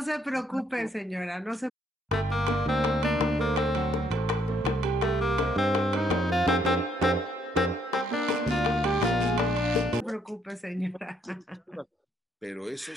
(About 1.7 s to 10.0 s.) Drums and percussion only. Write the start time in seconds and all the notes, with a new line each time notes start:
2.11 high bongo, high timbale
2.30 high bongo
2.47 high bongo, high timbale
2.84 high bongo, high timbale
3.03 high bongo, high timbale
3.21 high bongo, low bongo, high timbale
3.39 high bongo
3.56 high bongo, high timbale
3.75 high timbale
3.94 high bongo
4.11 high bongo, high timbale
4.29 high bongo, high timbale
4.48 high bongo
4.65 high bongo, low bongo, high timbale
4.83 high bongo, high timbale
5.01 high bongo, high timbale
5.21 high bongo
5.38 high bongo, high timbale
5.75 high bongo, high timbale
5.93 high bongo, high timbale
6.10 high bongo, low bongo, high timbale, low timbale
6.30 high bongo
6.48 high bongo, high timbale
6.65 high bongo, high timbale
7.01 high bongo, high timbale
7.56 high bongo, high timbale
7.92 high bongo, high conga, high timbale, long guiro
8.11 high bongo, high conga
8.28 high bongo, high conga, high timbale, short guiro
8.47 high conga, short guiro
8.65 high bongo, high conga, high timbale, long guiro
8.84 high bongo, high conga, high timbale
9.02 high bongo, low bongo, high conga, high timbale, low timbale, short guiro
9.20 high bongo, high conga, short guiro
9.38 high bongo, high conga, high timbale, long guiro
9.57 high timbale
9.74 high bongo, high conga, short guiro
9.93 high bongo, high conga, high timbale, short guiro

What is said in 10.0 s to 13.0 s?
preocupe, señora. Pero eso